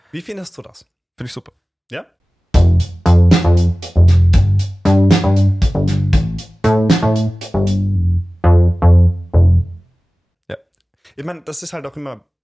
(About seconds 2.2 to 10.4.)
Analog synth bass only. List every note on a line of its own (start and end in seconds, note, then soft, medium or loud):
2.54 2.78 F1 medium
3.06 3.29 F2 medium
3.44 3.68 F2 medium
3.96 4.35 F1 medium
4.34 4.57 G1 medium
4.85 5.09 G2 medium
5.24 5.47 G2 medium
5.75 6.14 G1 medium
6.13 6.37 A1 medium
6.64 6.88 A2 loud
7.03 7.26 A2 medium
7.54 7.94 G1 medium
7.93 8.16 F1 medium
8.44 8.67 F2 medium
8.82 9.06 F2 medium
9.33 9.57 F1 medium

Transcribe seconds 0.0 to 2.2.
Wie findest du das? Finde ich super. Ja?